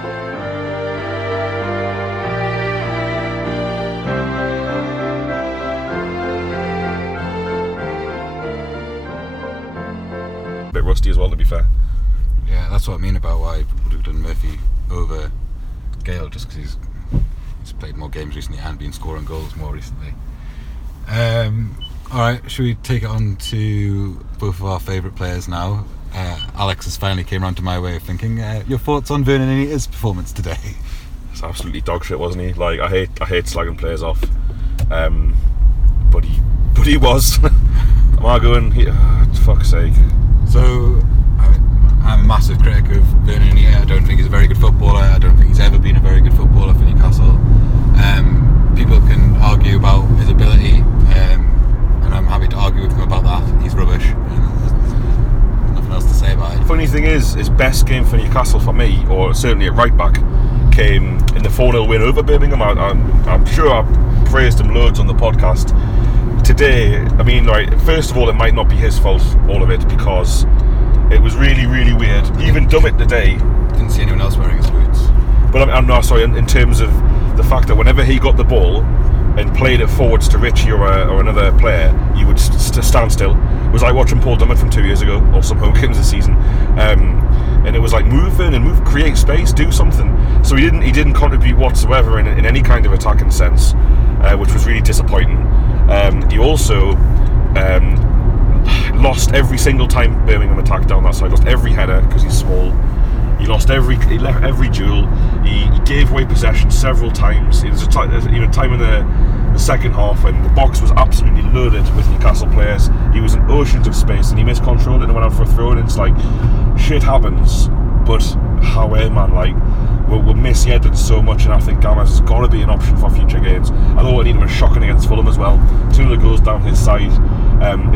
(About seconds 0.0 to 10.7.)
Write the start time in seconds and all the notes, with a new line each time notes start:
Already playing: A1 A2 A3 C4 F4 A4 C5 F5
0.03 C4 F4 C5
0.33 G1 G2 G3 D4 A#4 D5 G5
0.39 D4
0.65 D4 G4 A#4
0.95 G1 G2 E4 E5
0.99 E4
1.30 D4 G4 A#4
1.59 G1 G2 F4 F5
1.64 F4
1.92 D4 G4 A#4
2.19 A#1 G4 D5 G5
2.24 A#1 A#2
2.53 D4 G4 A#4
2.81 A#2 E4 E5
2.86 A#1
3.15 D4 G4 A#4
3.43 A#1 A#2 D4 G4 D5 G5
3.78 D4 G4 A#4
4.04 C2 C3 G3 C4 G4 C5 E5
4.35 G3 C4 E4 G4 C5 E5
4.66 C2 C3 G3 D4 C5 D5 E5
4.97 G3 C4 E4 G4 C5 E5
5.27 G3 E4 G4 C5 E5
5.32 C2 C3 E4
5.58 G3 C5 E5
5.63 C4 E4 G4
5.88 F2 A3 F4 A4 C5 F5
5.93 F1 F2
6.20 A3 C4 F4 C5 F5
6.24 A4
6.50 F1 F2 A3 G4 C5 F5 G5
6.82 A3 C5 F5
6.86 C4 F4 A4
7.14 A3 A4 C5 F5 A5
7.18 F1 F2 A4
7.45 A3 C5 F5
7.51 C4 F4 A4
7.77 D#2 A3 G4 A4 C5 F5 G5
7.82 D#2 D#3
8.06 A3 F4 C5 F5
8.11 C4 F4 A4 F5
8.39 D2 A#3 E4 A#4 D5 F5
8.43 D2 D3 E4 E5
8.73 A#3 D4 F4 A#4 D5 F5
8.78 D4
9.05 E1 E2 G3 C4 A#4 C5 G5
9.10 C4
9.15 D4
9.24 C4
9.33 D4
9.40 G3 A#3 C4 G4 A#4 C5
9.74 F1 F2 F3 A3 A4 C5 F5
10.10 F3 A3 F4 A4 C5
10.44 F1 F2 F3 A4 C5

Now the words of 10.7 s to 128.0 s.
bit rusty as well. To be fair. Yeah, that's what I mean about why I would have done Murphy over Gayle, just because he's, he's played more games recently and been scoring goals more recently. Um, all right, should we take it on to both of our favourite players now? Uh, Alex has finally came around to my way of thinking. Uh, your thoughts on Vernon Anita's performance today? It's absolutely dog shit, wasn't he? Like I hate I hate slagging players off, um, but he but he was. Am I going? He, oh, fuck's sake. So, I, I'm a massive critic of Vernon Anita. I don't think he's a very good footballer. I don't think he's ever been a very good footballer for Newcastle. Um, people can argue about his ability, um, and I'm happy to argue with them about that. He's rubbish. And there's, there's nothing else to say about it. Funny thing is, his best game for Newcastle for me, or certainly at right back, came in the 4 0 win over Birmingham. I, I'm, I'm sure I praised him loads on the podcast. Today, I mean, like, first of all, it might not be his fault, all of it, because it was really, really weird. Even Dummett today, Didn't see anyone else wearing his boots. but I'm, I'm not sorry, in, in terms of the fact that whenever he got the ball and played it forwards to Ritchie or, a, or another player, you would st- st- stand still. It was like watching Paul Dummett from two years ago, or some home games this season. Um, and it was like move in and move, create space, do something. So he didn't he didn't contribute whatsoever in, in any kind of attacking sense, uh, which was really disappointing. Um, he also um, lost every single time Birmingham attacked down that side. Lost every header because he's small. He lost every he left every duel. He, he gave away possession several times. It was a time, you know, time in the, the second half when the box was absolutely loaded with Newcastle players. He was in oceans of space and he miscontrolled it and went out for a throw. And it's like shit happens, but how eh, man, like we'll, Edwards so much, and I think Gámez has got to be an option for future games. Was shocking against Fulham as well. Two of the goals down his side. Um,